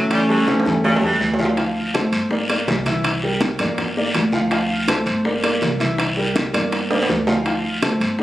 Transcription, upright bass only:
Already playing: A1
0.65 E2
1.02 E2
1.20 D2
2.12 G1
2.67 C2
3.60 G1
4.14 D2
5.06 G1
5.62 C2
6.54 G1
7.09 D2
8.00 G1

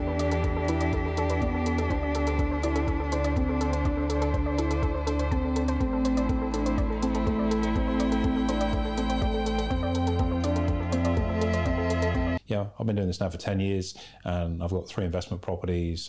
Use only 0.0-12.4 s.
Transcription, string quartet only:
Already playing: E3 D4 G4 E5
1.90 D3
2.26 C5
5.80 A3
6.11 E4
7.08 G5
9.71 F3
10.09 F4
10.50 E5
10.65 A4

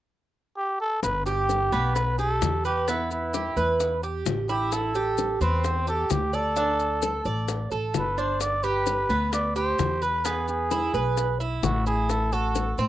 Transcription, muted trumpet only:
0.57 G4
0.80 A4
1.03 B4
1.26 G4
1.95 B4
2.18 A4
2.66 G4
2.89 E4
3.12 E4
4.49 G4
4.73 A4
5.42 B4
5.65 C5
5.88 A4
6.11 G4
6.35 A4
7.95 B4
8.18 C5
8.41 D5
8.64 B4
9.33 D5
9.56 C5
10.02 B4
10.25 G#4
10.48 G#4
11.63 F#4
11.86 G#4
12.10 A4
12.33 F#4

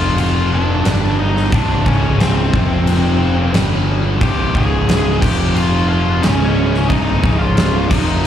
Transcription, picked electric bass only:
Already playing: F1
0.85 G1
1.52 C1
1.86 C#1
2.53 F1
3.54 G1
4.21 C1
4.54 C#1
5.23 F1
6.24 C#1
6.90 C1
7.23 C#1
7.91 F1

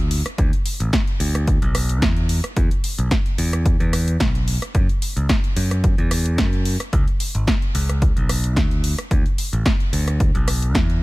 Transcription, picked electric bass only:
Already playing: D2
0.38 D2
0.80 A1
1.20 D2
1.62 B1
2.02 E2
2.57 E2
2.99 B1
3.38 E2
3.80 E2
4.20 B1
4.75 F#2
5.16 C#2
5.56 F#2
5.98 E2
6.38 F#2
6.93 C#2
7.35 G#1
7.75 C#2
8.17 B1
8.56 D2
9.11 D2
9.53 A1
9.93 D2
10.35 B1
10.75 E2

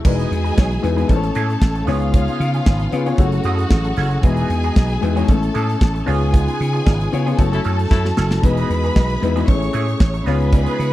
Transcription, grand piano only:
0.05 G#3 B3 D#4 E4 B4
0.82 G#3 B3 D#4 E4 B4
0.96 G#3 B3 D#4 E4 B4
1.09 A3 C#4 E4 A4 C5
1.16 C#5
1.86 B3 C#4 F4 G#4 C#5
2.91 B3 C#4 F4 G#4 B4
3.06 B3 C#4 F4 G#4 C#5
3.18 A3 C#4 E4 F#4 C#5
4.23 G#3 B3 D#4 E4 B4
5.01 G#3 B3 D#4 E4 B4
5.15 G#3 B3 D#4 E4 C#5
5.28 A3 C#4 E4 A4 C#5
6.06 B3 C#4 F4 G#4 C#5
7.12 B3 C#4 F4 G#4 C#5
7.25 B3 C#4 F4 G#4 C#5
7.37 A3 C#4 E4 F#4 C#5
8.42 G#3 B3 D#4 E4 B4
9.22 G#3 B3 D#4 E4 B4
9.36 G#3 B3 D#4 E4 B4
9.48 A3 C#4 E4 G#4 B4
9.55 C#5
10.27 B3 C#4 F4 G#4 C#5

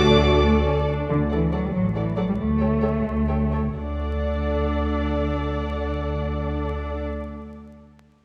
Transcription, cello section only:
Already playing: D4
1.10 D3
1.31 E3
1.52 F#3
1.63 G3
1.73 F#3
1.95 E3
2.16 F#3
2.28 G3
2.38 A3
3.77 D4

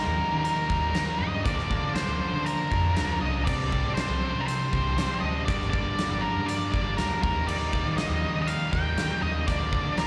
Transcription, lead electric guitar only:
Already playing: A#4
0.44 A#4
1.19 D#5
1.44 D5
1.95 C5
2.46 A#4
3.21 D#5
3.45 D5
3.94 C5
4.41 A#4
4.46 C5
5.20 D#5
5.45 D5
5.70 D5
6.22 A#4
6.46 D5
6.72 D5
6.97 A#4
7.23 A#4
7.47 D5
7.97 D#5
8.42 D#5
8.47 F5
8.73 G5
9.22 D#5
9.47 D5
9.98 A#4

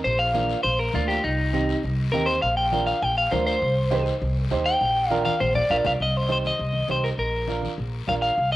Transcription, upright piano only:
0.34 A#3 D4 F4
0.93 A#3 D4 F4
1.53 C4 D#4 G4
2.13 C4 D#4 G4
2.72 D4 F4 A#4
3.31 D4 F4 A#4
3.91 D#4 G4 C5
4.51 D#4 G4 C5
5.10 D4 F4 A#4
5.70 D4 F4 A#4
6.28 D#4 G4 C5
6.89 D#4 G4 C5
7.48 D4 F4 A#4
8.07 D4 F4 A#4

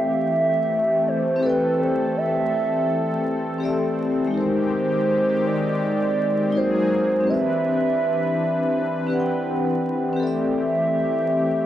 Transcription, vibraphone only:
Already playing: C4 G4 A4 D5 G5
1.36 C4 G4
1.43 A4 D5
1.50 G5
3.58 C4 G4 A4
3.63 D5 E5
4.27 G#3 D#4
4.34 G4 A#4
4.41 C5
6.50 G#3 D#4 F#4
6.55 A#4 C5
7.20 C4 G4
7.27 B4 D5
7.34 E5
9.07 C4 G4 B4
9.12 D5 F#5
9.20 G5
10.13 C4 G4
10.20 A4 D5
10.27 E5

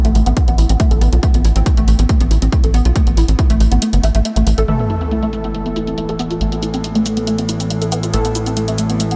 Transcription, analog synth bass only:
0.05 A1
0.15 A1
0.26 A1
0.48 A1
0.58 A1
0.69 A1
0.91 A1
1.01 A1
1.13 B1
1.34 A1
1.45 A1
1.56 A1
1.77 A1
1.88 A1
1.99 A1
2.21 A1
2.31 A1
2.42 A1
2.64 A1
2.74 A1
2.85 B1
3.07 A1
3.17 A1
3.28 A1
3.50 A1
3.60 A1
3.72 A1
3.93 G1
4.04 A1
4.15 A1
4.36 A1
4.47 A1
4.58 A1
4.68 A1
6.41 A1
8.14 A1

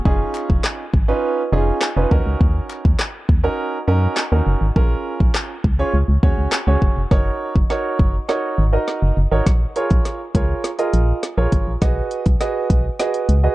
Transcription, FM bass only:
0.05 F1
0.50 F1
0.94 G#1
1.52 F1
1.97 F1
2.11 D#2
2.26 C#2
2.41 D#2
2.85 D#2
3.29 D#2
3.88 F#2
4.32 D#2
4.47 F#1
4.61 G#1
4.76 A#1
5.20 A#1
5.64 C#2
5.94 C#2
6.08 C#2
6.23 D#2
6.38 C#2
6.67 C#2
6.82 F#1
6.97 F1
7.11 F#1
7.56 F#1
7.99 F#1
8.58 G#1
9.02 F#1
9.17 F#1
9.32 G#1
9.47 A#1
9.91 A#1
10.35 C#2
10.94 A#1
11.38 A#1
11.52 G#1
11.67 A#1
11.82 B1
12.26 B1
12.70 B1
13.29 C#2

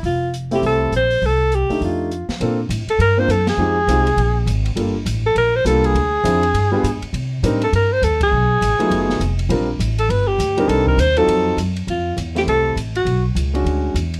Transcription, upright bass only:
0.03 F1
0.62 C2
0.92 A#1
1.22 C2
1.70 muted upright bass stroke
1.81 F2
2.28 muted upright bass stroke
2.40 A#2
2.69 A2
2.87 muted upright bass stroke
2.99 G2
3.28 F#2
3.57 F2
3.87 C2
4.17 A#1
4.46 G#1
4.76 G1
5.06 A1
5.35 A#1
5.65 C2
5.94 D2
6.24 F2
6.54 G2
6.83 G#2
7.02 muted upright bass stroke
7.13 C3
7.43 A2
7.72 G2
8.02 D#2
8.32 B1
8.61 A1
8.79 muted upright bass stroke
8.90 F#1
9.20 F1
9.49 A#1
9.79 A1
10.09 G1
10.39 D2
10.68 C2
10.98 D#2
11.27 F2
11.57 F#2
11.87 F2
12.17 E2
12.46 C2
12.76 A1
13.05 B1
13.35 C#2
13.65 D2
13.94 E2

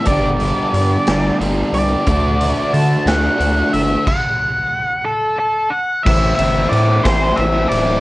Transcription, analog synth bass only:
0.07 G1
0.74 G2
1.07 G1
1.40 G1
1.73 C2
2.08 D2
2.74 D3
3.06 D2
3.40 D2
3.74 G1
6.06 A1
6.39 G1
6.72 A2
7.05 A1
7.38 A1
7.71 D1

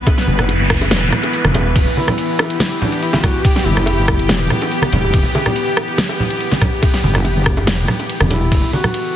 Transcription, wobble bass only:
0.28 F#1
0.91 E1
1.45 E1
1.76 E1
3.66 F#1
4.29 E1
4.92 E1
5.14 E1
7.04 F#1
7.67 E1
8.21 E1
8.52 E1

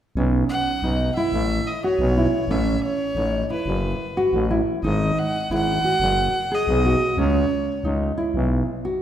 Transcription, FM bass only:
0.15 B1
0.82 B1
1.32 A1
1.99 B1
2.48 A1
3.15 A1
3.66 F#1
4.33 A1
4.83 G#1
5.50 G#1
6.00 F#1
6.67 B1
7.17 C#2
7.84 C#2
8.34 B1

